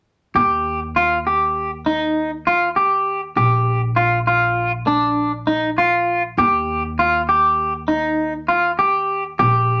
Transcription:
0.35 3.32 D#2 medium
0.35 0.80 G4 medium
0.96 1.18 F4 medium
1.27 1.70 G4 medium
1.86 2.30 D#4 medium
2.47 2.69 F4 medium
2.76 3.21 G4 medium
3.36 6.34 A#1 medium
3.36 3.81 G4 medium
3.96 4.19 F4 medium
4.27 4.71 F4 medium
4.87 5.31 D4 medium
5.47 5.69 D#4 medium
5.78 6.22 F4 medium
6.38 9.36 D#2 medium
6.38 6.83 G4 medium
6.99 7.21 F4 medium
7.29 7.73 G4 medium
7.88 8.33 D#4 medium
8.48 8.71 F4 medium
8.79 9.23 G4 medium
9.39 9.80 A#1 medium
9.39 9.80 G4 medium

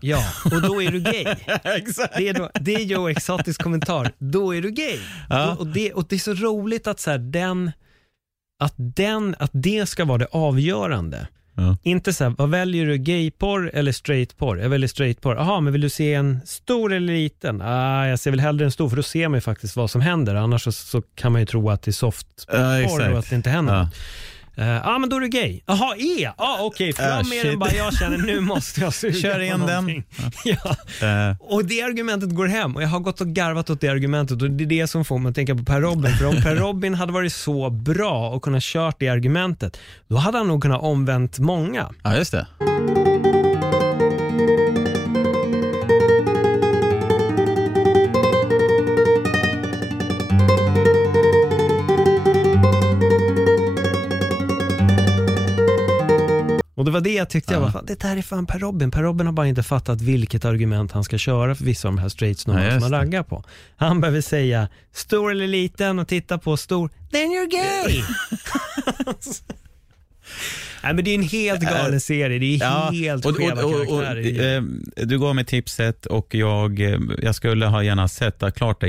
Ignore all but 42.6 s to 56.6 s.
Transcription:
42.60 43.48 D3 soft
42.67 42.76 G#4 medium
42.77 43.13 A#3 soft
42.88 42.94 G4 medium
42.95 43.04 G4 medium
43.05 43.15 G4 medium
43.14 43.52 A#3 soft
43.24 43.32 G4 medium
43.33 43.42 G4 medium
43.43 43.53 G4 medium
43.53 45.76 D#3 medium
43.62 43.71 C5 medium
43.72 43.79 C5 medium
43.80 43.90 C5 medium
43.92 44.28 A#3 soft
44.00 44.09 A#4 medium
44.10 44.17 A#4 medium
44.18 44.29 A#4 medium
44.29 44.65 A#3 soft
44.38 44.46 A#4 medium
44.47 44.56 A#4 medium
44.57 44.67 A#4 medium
44.67 45.04 A#3 soft
44.76 44.84 D5 medium
44.85 44.94 D5 medium
44.95 45.05 D5 medium
45.05 45.42 A#3 soft
45.15 45.23 C5 medium
45.24 45.32 C5 medium
45.33 45.43 C5 medium
45.43 45.80 A#3 soft
45.53 45.61 C5 medium
45.62 45.71 C5 medium
45.73 45.81 C5 medium
45.81 46.88 A#2 medium
45.89 45.98 A#4 medium
46.00 46.07 A#4 medium
46.08 46.17 A#4 medium
46.19 46.53 D4 soft
46.26 46.33 G#4 medium
46.35 46.43 G#4 medium
46.44 46.53 G#4 medium
46.54 46.91 D4 medium
46.62 46.72 G#4 medium
46.73 46.81 G#4 medium
46.82 46.91 G#4 medium
46.90 48.00 A2 medium
47.01 47.09 A4 medium
47.10 47.18 A4 medium
47.19 47.28 A4 medium
47.29 47.65 D#4 medium
47.37 47.45 G4 medium
47.46 47.55 G4 medium
47.56 47.65 G4 medium
47.66 48.04 D#4 medium
47.75 47.84 G4 medium
47.85 47.93 G4 medium
47.95 48.04 G4 medium
48.04 50.25 A#2 medium
48.14 48.22 C5 medium
48.23 48.31 C5 loud
48.32 48.41 C5 loud
48.42 48.77 D4 medium
48.50 48.58 A#4 medium
48.59 48.67 A#4 medium
48.68 48.78 A#4 medium
48.78 49.14 D4 medium
48.87 48.96 A#4 medium
48.97 49.04 A#4 medium
49.05 49.15 A#4 medium
49.15 49.52 D4 medium
49.25 49.32 D#5 loud
49.34 49.42 D#5 loud
49.43 49.53 D#5 loud
49.53 49.89 D4 medium
49.63 49.72 D5 medium
49.73 49.81 D5 medium
49.82 49.91 D5 medium
49.91 50.29 D4 medium
50.00 50.09 D5 medium
50.10 50.18 D5 medium
50.20 50.29 D5 medium
50.30 52.50 G2 medium
50.39 50.47 C5 medium
50.48 50.56 C5 medium
50.57 50.66 C5 loud
50.67 51.03 D3 medium
50.75 50.84 A#4 medium
50.85 50.93 A#4 medium
50.94 51.03 A#4 medium
51.05 51.41 D3 medium
51.14 51.22 A#4 medium
51.23 51.31 A#4 medium
51.32 51.42 A#4 loud
51.42 51.77 D3 medium
51.51 51.58 A4 medium
51.59 51.68 A4 loud
51.69 51.79 A4 loud
51.78 52.15 D3 medium
51.88 51.96 G4 medium
51.97 52.04 G4 medium
52.06 52.16 G4 loud
52.17 52.54 D3 medium
52.25 52.33 G4 medium
52.34 52.43 G4 loud
52.44 52.54 G4 loud
52.53 54.74 G2 medium
52.63 52.71 C5 medium
52.72 52.80 C5 loud
52.82 52.91 C5 loud
52.92 53.27 C#4 medium
53.01 53.09 A#4 medium
53.10 53.17 A#4 medium
53.18 53.28 A#4 medium
53.28 53.65 C#4 medium
53.36 53.45 A#4 medium
53.46 53.56 A#4 medium
53.57 53.66 A#4 medium
53.67 54.02 C#4 medium
53.77 53.83 C#5 medium
53.84 53.92 C#5 medium
53.94 54.03 C#5 medium
54.03 54.38 C#4 medium
54.11 54.20 C#5 medium
54.21 54.30 C#5 medium
54.31 54.40 C#5 medium
54.40 54.78 C#4 medium
54.49 54.59 C#5 medium
54.60 54.68 C#5 medium
54.69 54.79 C#5 loud
54.78 55.95 G2 medium
54.89 54.97 D5 medium
54.98 55.06 D5 loud
55.07 55.18 D5 loud
55.17 55.56 A#4 medium
55.27 55.35 D5 medium
55.37 55.46 D5 loud
55.47 55.58 D5 medium
55.58 55.99 A#4 medium
55.68 55.76 C5 medium
55.77 55.87 C5 medium
55.88 55.99 C5 medium
55.99 56.61 D#3 medium
56.09 56.17 A#4 medium
56.18 56.27 A#4 medium
56.28 56.39 A#4 medium
56.39 56.61 A#3 soft
56.49 56.57 A#4 medium

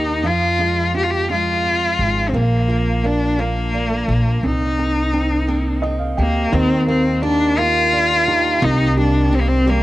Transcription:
0.00 0.24 D#2 medium
0.00 0.24 D#3 medium
0.00 0.26 D#3 medium
0.00 0.27 A#3 soft
0.00 0.32 A#3 medium
0.00 0.27 D#4 medium
0.00 0.31 D#4 medium
0.00 0.32 G4 medium
0.24 1.95 F2 medium
0.24 0.58 F3 medium
0.24 2.34 F3 medium
0.24 0.95 F4 medium
0.59 0.93 F3 soft
0.59 1.28 G#3 soft
0.94 1.28 F3 soft
0.94 1.63 C4 medium
0.94 1.05 G4 medium
1.03 1.12 F4 medium
1.10 1.30 G4 medium
1.30 2.31 F3 medium
1.30 2.41 G#3 medium
1.30 2.31 F4 medium
1.65 2.41 C4 soft
1.99 2.32 G#1 medium
1.99 2.41 G#4 medium
2.29 2.37 C4 medium
2.33 4.04 A#1 medium
2.33 4.44 F3 medium
2.33 3.02 A#3 medium
2.33 3.07 A#3 medium
2.68 3.38 A#3 medium
2.68 3.36 F4 soft
3.03 4.39 A#3 medium
3.03 3.73 D4 medium
3.03 3.42 D4 medium
3.38 4.79 A#3 medium
3.38 4.46 A#3 medium
3.38 4.40 F4 medium
3.74 4.51 D4 medium
4.08 4.41 A#1 medium
4.08 4.51 F4 medium
4.43 6.14 C2 medium
4.43 4.77 C4 medium
4.43 5.84 D#4 medium
4.78 5.48 A#3 medium
4.78 5.12 C4 soft
5.13 5.46 C4 soft
5.13 5.82 C4 medium
5.48 6.88 A#3 medium
5.48 6.50 C4 soft
5.82 6.60 C4 medium
5.82 5.99 D#5 medium
5.99 6.16 F5 medium
6.17 6.51 D2 medium
6.17 6.56 A#3 medium
6.17 7.22 G4 medium
6.17 6.50 G5 medium
6.52 8.58 D#2 loud
6.52 7.21 D#3 medium
6.52 8.62 D#3 medium
6.52 6.88 C4 loud
6.87 7.56 A#3 medium
6.87 7.57 A#3 medium
6.87 7.21 C4 medium
7.22 8.26 D#3 medium
7.22 7.60 D4 loud
7.22 8.27 G4 medium
7.57 8.59 A#3 medium
7.57 8.97 A#3 medium
7.57 8.66 F4 loud
7.93 8.69 D4 medium
8.28 8.62 D#3 medium
8.28 9.32 G4 medium
8.62 9.82 C2 loud
8.62 9.30 C3 medium
8.62 9.82 D#3 medium
8.62 8.98 D#4 loud
8.97 9.65 G3 medium
8.97 9.66 A#3 medium
8.97 9.36 D4 medium
9.32 9.82 C3 medium
9.32 9.42 C4 medium
9.32 9.82 G4 medium
9.41 9.50 A#3 medium
9.48 9.71 C4 loud
9.66 9.82 G3 medium
9.66 9.82 A#3 medium

